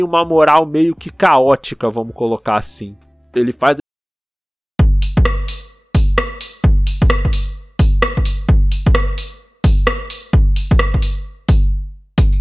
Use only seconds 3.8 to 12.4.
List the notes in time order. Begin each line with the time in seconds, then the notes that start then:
4.79 kick
5.02 open hi-hat
5.17 kick
5.25 cross-stick
5.48 open hi-hat
5.95 kick, open hi-hat
6.18 cross-stick
6.41 open hi-hat
6.64 kick
6.87 open hi-hat
7.02 kick
7.10 cross-stick
7.25 kick
7.33 open hi-hat
7.79 kick, open hi-hat
8.02 cross-stick
8.17 kick
8.25 open hi-hat
8.49 kick
8.72 open hi-hat
8.87 kick
8.95 cross-stick
9.18 open hi-hat
9.64 kick, open hi-hat
9.87 cross-stick
10.10 open hi-hat
10.33 kick
10.56 open hi-hat
10.71 kick
10.79 cross-stick
10.94 kick
11.02 open hi-hat
11.48 kick, open hi-hat
12.18 kick, closed hi-hat, tambourine
12.33 tambourine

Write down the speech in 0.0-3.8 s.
uma moral meio que caótica, vamos colocar assim. Ele faz